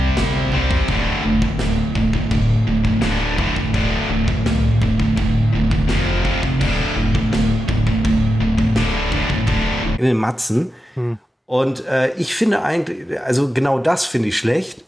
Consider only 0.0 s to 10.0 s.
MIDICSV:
0, 0, Header, 1, 4, 480
1, 0, Start_track
1, 0, Key_signature, -1, "minor"
1, 0, Tempo, 715137
1, 601, Time_signature, 4, 2, 24, 8
1, 6700, End_track
2, 0, Start_track
2, 0, Title_t, "Distorted electric guitar"
2, 0, Program_c, 0, 30
2, 0, Note_on_c, 0, 48, 89
2, 0, Note_on_c, 0, 55, 99
2, 0, Note_on_c, 0, 60, 95
2, 346, Note_off_c, 0, 48, 0
2, 349, Note_off_c, 0, 55, 0
2, 353, Note_off_c, 0, 60, 0
2, 362, Note_on_c, 0, 60, 102
2, 371, Note_on_c, 0, 55, 79
2, 381, Note_on_c, 0, 48, 78
2, 586, Note_off_c, 0, 60, 0
2, 591, Note_off_c, 0, 55, 0
2, 596, Note_off_c, 0, 48, 0
2, 609, Note_on_c, 0, 38, 69
2, 614, Note_on_c, 0, 50, 88
2, 615, Note_on_c, 0, 45, 88
2, 829, Note_off_c, 0, 45, 0
2, 830, Note_off_c, 0, 38, 0
2, 832, Note_off_c, 0, 50, 0
2, 837, Note_on_c, 0, 45, 71
2, 840, Note_on_c, 0, 38, 64
2, 958, Note_off_c, 0, 38, 0
2, 958, Note_off_c, 0, 45, 0
2, 966, Note_on_c, 0, 38, 58
2, 966, Note_on_c, 0, 45, 79
2, 1080, Note_off_c, 0, 38, 0
2, 1083, Note_off_c, 0, 45, 0
2, 1088, Note_on_c, 0, 38, 90
2, 1096, Note_on_c, 0, 45, 88
2, 1299, Note_off_c, 0, 38, 0
2, 1303, Note_off_c, 0, 45, 0
2, 1325, Note_on_c, 0, 45, 70
2, 1329, Note_on_c, 0, 38, 64
2, 1435, Note_off_c, 0, 45, 0
2, 1438, Note_off_c, 0, 38, 0
2, 1444, Note_on_c, 0, 45, 89
2, 1446, Note_on_c, 0, 38, 71
2, 1546, Note_off_c, 0, 38, 0
2, 1547, Note_off_c, 0, 45, 0
2, 1554, Note_on_c, 0, 38, 78
2, 1555, Note_on_c, 0, 45, 84
2, 1772, Note_off_c, 0, 38, 0
2, 1772, Note_off_c, 0, 45, 0
2, 1790, Note_on_c, 0, 45, 75
2, 1791, Note_on_c, 0, 38, 56
2, 1895, Note_off_c, 0, 45, 0
2, 1899, Note_off_c, 0, 38, 0
2, 1903, Note_on_c, 0, 45, 89
2, 1907, Note_on_c, 0, 38, 75
2, 2011, Note_off_c, 0, 38, 0
2, 2018, Note_off_c, 0, 45, 0
2, 2020, Note_on_c, 0, 38, 100
2, 2026, Note_on_c, 0, 45, 85
2, 2028, Note_on_c, 0, 50, 95
2, 2250, Note_off_c, 0, 38, 0
2, 2254, Note_off_c, 0, 45, 0
2, 2258, Note_off_c, 0, 50, 0
2, 2258, Note_on_c, 0, 38, 106
2, 2262, Note_on_c, 0, 45, 94
2, 2266, Note_on_c, 0, 50, 87
2, 2373, Note_off_c, 0, 38, 0
2, 2375, Note_off_c, 0, 45, 0
2, 2377, Note_off_c, 0, 50, 0
2, 2391, Note_on_c, 0, 45, 74
2, 2396, Note_on_c, 0, 38, 67
2, 2498, Note_off_c, 0, 38, 0
2, 2501, Note_off_c, 0, 45, 0
2, 2507, Note_on_c, 0, 38, 70
2, 2509, Note_on_c, 0, 45, 84
2, 2510, Note_on_c, 0, 50, 94
2, 2737, Note_off_c, 0, 38, 0
2, 2739, Note_off_c, 0, 45, 0
2, 2739, Note_off_c, 0, 50, 0
2, 2747, Note_on_c, 0, 45, 77
2, 2754, Note_on_c, 0, 38, 62
2, 2848, Note_off_c, 0, 45, 0
2, 2852, Note_off_c, 0, 38, 0
2, 2856, Note_on_c, 0, 45, 70
2, 2860, Note_on_c, 0, 38, 61
2, 2982, Note_off_c, 0, 38, 0
2, 2985, Note_off_c, 0, 45, 0
2, 2990, Note_on_c, 0, 38, 76
2, 2993, Note_on_c, 0, 45, 99
2, 3209, Note_off_c, 0, 38, 0
2, 3211, Note_off_c, 0, 45, 0
2, 3240, Note_on_c, 0, 38, 67
2, 3242, Note_on_c, 0, 45, 80
2, 3343, Note_off_c, 0, 45, 0
2, 3345, Note_off_c, 0, 38, 0
2, 3351, Note_on_c, 0, 45, 86
2, 3353, Note_on_c, 0, 38, 71
2, 3457, Note_off_c, 0, 38, 0
2, 3464, Note_off_c, 0, 45, 0
2, 3465, Note_on_c, 0, 38, 86
2, 3472, Note_on_c, 0, 45, 84
2, 3687, Note_off_c, 0, 38, 0
2, 3690, Note_off_c, 0, 45, 0
2, 3709, Note_on_c, 0, 45, 83
2, 3713, Note_on_c, 0, 38, 66
2, 3828, Note_off_c, 0, 38, 0
2, 3828, Note_off_c, 0, 45, 0
2, 3836, Note_on_c, 0, 38, 80
2, 3836, Note_on_c, 0, 45, 94
2, 3942, Note_off_c, 0, 38, 0
2, 3945, Note_on_c, 0, 41, 95
2, 3948, Note_off_c, 0, 45, 0
2, 3950, Note_on_c, 0, 48, 90
2, 3952, Note_on_c, 0, 53, 105
2, 4176, Note_off_c, 0, 41, 0
2, 4179, Note_off_c, 0, 48, 0
2, 4180, Note_off_c, 0, 53, 0
2, 4185, Note_on_c, 0, 41, 84
2, 4187, Note_on_c, 0, 48, 100
2, 4187, Note_on_c, 0, 53, 111
2, 4296, Note_off_c, 0, 41, 0
2, 4297, Note_off_c, 0, 48, 0
2, 4298, Note_off_c, 0, 53, 0
2, 4316, Note_on_c, 0, 48, 81
2, 4319, Note_on_c, 0, 41, 62
2, 4424, Note_off_c, 0, 41, 0
2, 4426, Note_on_c, 0, 38, 83
2, 4435, Note_on_c, 0, 50, 94
2, 4436, Note_off_c, 0, 48, 0
2, 4439, Note_on_c, 0, 45, 88
2, 4657, Note_off_c, 0, 38, 0
2, 4662, Note_off_c, 0, 50, 0
2, 4664, Note_off_c, 0, 45, 0
2, 4672, Note_on_c, 0, 45, 75
2, 4676, Note_on_c, 0, 38, 65
2, 4792, Note_off_c, 0, 38, 0
2, 4792, Note_off_c, 0, 45, 0
2, 4800, Note_on_c, 0, 38, 65
2, 4800, Note_on_c, 0, 45, 70
2, 4904, Note_off_c, 0, 38, 0
2, 4909, Note_off_c, 0, 45, 0
2, 4913, Note_on_c, 0, 38, 73
2, 4917, Note_on_c, 0, 45, 109
2, 5131, Note_off_c, 0, 38, 0
2, 5133, Note_off_c, 0, 45, 0
2, 5163, Note_on_c, 0, 45, 92
2, 5164, Note_on_c, 0, 38, 77
2, 5275, Note_off_c, 0, 45, 0
2, 5281, Note_off_c, 0, 38, 0
2, 5283, Note_on_c, 0, 45, 93
2, 5288, Note_on_c, 0, 38, 72
2, 5392, Note_off_c, 0, 38, 0
2, 5392, Note_off_c, 0, 45, 0
2, 5400, Note_on_c, 0, 38, 78
2, 5400, Note_on_c, 0, 45, 88
2, 5615, Note_off_c, 0, 38, 0
2, 5615, Note_off_c, 0, 45, 0
2, 5640, Note_on_c, 0, 45, 77
2, 5650, Note_on_c, 0, 38, 71
2, 5747, Note_off_c, 0, 45, 0
2, 5748, Note_off_c, 0, 38, 0
2, 5755, Note_on_c, 0, 45, 96
2, 5756, Note_on_c, 0, 38, 82
2, 5877, Note_off_c, 0, 38, 0
2, 5877, Note_off_c, 0, 45, 0
2, 5885, Note_on_c, 0, 38, 82
2, 5885, Note_on_c, 0, 45, 104
2, 5888, Note_on_c, 0, 50, 95
2, 6108, Note_off_c, 0, 38, 0
2, 6108, Note_off_c, 0, 45, 0
2, 6109, Note_off_c, 0, 50, 0
2, 6119, Note_on_c, 0, 38, 106
2, 6125, Note_on_c, 0, 45, 95
2, 6130, Note_on_c, 0, 50, 98
2, 6225, Note_off_c, 0, 38, 0
2, 6228, Note_off_c, 0, 45, 0
2, 6230, Note_off_c, 0, 50, 0
2, 6247, Note_on_c, 0, 38, 55
2, 6247, Note_on_c, 0, 45, 80
2, 6348, Note_off_c, 0, 38, 0
2, 6352, Note_off_c, 0, 45, 0
2, 6356, Note_on_c, 0, 38, 88
2, 6360, Note_on_c, 0, 45, 88
2, 6364, Note_on_c, 0, 50, 88
2, 6584, Note_off_c, 0, 38, 0
2, 6586, Note_off_c, 0, 45, 0
2, 6588, Note_off_c, 0, 50, 0
2, 6602, Note_on_c, 0, 45, 92
2, 6607, Note_on_c, 0, 38, 69
2, 6700, Note_off_c, 0, 38, 0
2, 6700, Note_off_c, 0, 45, 0
2, 6700, End_track
3, 0, Start_track
3, 0, Title_t, "Analog synth bass"
3, 0, Program_c, 1, 38
3, 0, Note_on_c, 1, 36, 87
3, 73, Note_off_c, 1, 36, 0
3, 128, Note_on_c, 1, 31, 84
3, 319, Note_off_c, 1, 31, 0
3, 365, Note_on_c, 1, 36, 98
3, 557, Note_off_c, 1, 36, 0
3, 597, Note_on_c, 1, 26, 89
3, 754, Note_off_c, 1, 26, 0
3, 837, Note_on_c, 1, 29, 85
3, 994, Note_off_c, 1, 29, 0
3, 1075, Note_on_c, 1, 26, 89
3, 1232, Note_off_c, 1, 26, 0
3, 1314, Note_on_c, 1, 26, 94
3, 1471, Note_off_c, 1, 26, 0
3, 1552, Note_on_c, 1, 26, 90
3, 1710, Note_off_c, 1, 26, 0
3, 1796, Note_on_c, 1, 26, 93
3, 1952, Note_off_c, 1, 26, 0
3, 2032, Note_on_c, 1, 26, 93
3, 2345, Note_off_c, 1, 26, 0
3, 2511, Note_on_c, 1, 26, 96
3, 2669, Note_off_c, 1, 26, 0
3, 2748, Note_on_c, 1, 26, 88
3, 2907, Note_off_c, 1, 26, 0
3, 2994, Note_on_c, 1, 36, 91
3, 3151, Note_off_c, 1, 36, 0
3, 3235, Note_on_c, 1, 26, 97
3, 3391, Note_off_c, 1, 26, 0
3, 3475, Note_on_c, 1, 26, 92
3, 3632, Note_off_c, 1, 26, 0
3, 3714, Note_on_c, 1, 27, 90
3, 3955, Note_on_c, 1, 29, 88
3, 3965, Note_off_c, 1, 27, 0
3, 4268, Note_off_c, 1, 29, 0
3, 4441, Note_on_c, 1, 26, 95
3, 4596, Note_off_c, 1, 26, 0
3, 4674, Note_on_c, 1, 29, 86
3, 4831, Note_off_c, 1, 29, 0
3, 4926, Note_on_c, 1, 26, 85
3, 5080, Note_off_c, 1, 26, 0
3, 5160, Note_on_c, 1, 26, 84
3, 5315, Note_off_c, 1, 26, 0
3, 5408, Note_on_c, 1, 26, 99
3, 5561, Note_off_c, 1, 26, 0
3, 5639, Note_on_c, 1, 26, 101
3, 5795, Note_off_c, 1, 26, 0
3, 5885, Note_on_c, 1, 26, 88
3, 6195, Note_off_c, 1, 26, 0
3, 6365, Note_on_c, 1, 26, 93
3, 6520, Note_off_c, 1, 26, 0
3, 6601, Note_on_c, 1, 26, 92
3, 6700, Note_off_c, 1, 26, 0
3, 6700, End_track
4, 0, Start_track
4, 0, Title_t, "Drums"
4, 113, Note_on_c, 9, 52, 64
4, 114, Note_on_c, 9, 38, 111
4, 180, Note_off_c, 9, 52, 0
4, 181, Note_off_c, 9, 38, 0
4, 348, Note_on_c, 9, 48, 65
4, 415, Note_off_c, 9, 48, 0
4, 474, Note_on_c, 9, 36, 95
4, 541, Note_off_c, 9, 36, 0
4, 590, Note_on_c, 9, 52, 56
4, 595, Note_on_c, 9, 36, 91
4, 657, Note_off_c, 9, 52, 0
4, 662, Note_off_c, 9, 36, 0
4, 953, Note_on_c, 9, 36, 88
4, 1020, Note_off_c, 9, 36, 0
4, 1068, Note_on_c, 9, 38, 124
4, 1068, Note_on_c, 9, 52, 63
4, 1135, Note_off_c, 9, 52, 0
4, 1136, Note_off_c, 9, 38, 0
4, 1312, Note_on_c, 9, 36, 91
4, 1379, Note_off_c, 9, 36, 0
4, 1432, Note_on_c, 9, 36, 74
4, 1499, Note_off_c, 9, 36, 0
4, 1549, Note_on_c, 9, 52, 67
4, 1552, Note_on_c, 9, 36, 102
4, 1616, Note_off_c, 9, 52, 0
4, 1619, Note_off_c, 9, 36, 0
4, 1911, Note_on_c, 9, 36, 84
4, 1978, Note_off_c, 9, 36, 0
4, 2024, Note_on_c, 9, 52, 58
4, 2025, Note_on_c, 9, 38, 114
4, 2091, Note_off_c, 9, 52, 0
4, 2092, Note_off_c, 9, 38, 0
4, 2272, Note_on_c, 9, 36, 94
4, 2339, Note_off_c, 9, 36, 0
4, 2392, Note_on_c, 9, 36, 82
4, 2460, Note_off_c, 9, 36, 0
4, 2512, Note_on_c, 9, 36, 93
4, 2513, Note_on_c, 9, 52, 54
4, 2579, Note_off_c, 9, 36, 0
4, 2580, Note_off_c, 9, 52, 0
4, 2872, Note_on_c, 9, 36, 90
4, 2939, Note_off_c, 9, 36, 0
4, 2993, Note_on_c, 9, 52, 68
4, 2994, Note_on_c, 9, 38, 124
4, 3061, Note_off_c, 9, 38, 0
4, 3061, Note_off_c, 9, 52, 0
4, 3233, Note_on_c, 9, 36, 99
4, 3300, Note_off_c, 9, 36, 0
4, 3353, Note_on_c, 9, 36, 83
4, 3420, Note_off_c, 9, 36, 0
4, 3471, Note_on_c, 9, 52, 62
4, 3473, Note_on_c, 9, 36, 105
4, 3538, Note_off_c, 9, 52, 0
4, 3540, Note_off_c, 9, 36, 0
4, 3835, Note_on_c, 9, 36, 86
4, 3902, Note_off_c, 9, 36, 0
4, 3953, Note_on_c, 9, 38, 113
4, 3953, Note_on_c, 9, 52, 59
4, 4020, Note_off_c, 9, 38, 0
4, 4020, Note_off_c, 9, 52, 0
4, 4195, Note_on_c, 9, 36, 85
4, 4262, Note_off_c, 9, 36, 0
4, 4317, Note_on_c, 9, 36, 86
4, 4384, Note_off_c, 9, 36, 0
4, 4437, Note_on_c, 9, 36, 96
4, 4437, Note_on_c, 9, 49, 85
4, 4437, Note_on_c, 9, 52, 58
4, 4504, Note_off_c, 9, 36, 0
4, 4504, Note_off_c, 9, 49, 0
4, 4504, Note_off_c, 9, 52, 0
4, 4798, Note_on_c, 9, 36, 93
4, 4866, Note_off_c, 9, 36, 0
4, 4918, Note_on_c, 9, 52, 72
4, 4919, Note_on_c, 9, 38, 113
4, 4985, Note_off_c, 9, 52, 0
4, 4986, Note_off_c, 9, 38, 0
4, 5160, Note_on_c, 9, 36, 100
4, 5227, Note_off_c, 9, 36, 0
4, 5281, Note_on_c, 9, 36, 77
4, 5348, Note_off_c, 9, 36, 0
4, 5402, Note_on_c, 9, 36, 120
4, 5402, Note_on_c, 9, 52, 59
4, 5469, Note_off_c, 9, 36, 0
4, 5469, Note_off_c, 9, 52, 0
4, 5762, Note_on_c, 9, 36, 81
4, 5829, Note_off_c, 9, 36, 0
4, 5878, Note_on_c, 9, 52, 64
4, 5879, Note_on_c, 9, 38, 117
4, 5945, Note_off_c, 9, 52, 0
4, 5946, Note_off_c, 9, 38, 0
4, 6122, Note_on_c, 9, 36, 84
4, 6189, Note_off_c, 9, 36, 0
4, 6241, Note_on_c, 9, 36, 74
4, 6308, Note_off_c, 9, 36, 0
4, 6355, Note_on_c, 9, 52, 48
4, 6362, Note_on_c, 9, 36, 98
4, 6423, Note_off_c, 9, 52, 0
4, 6429, Note_off_c, 9, 36, 0
4, 6700, End_track
0, 0, End_of_file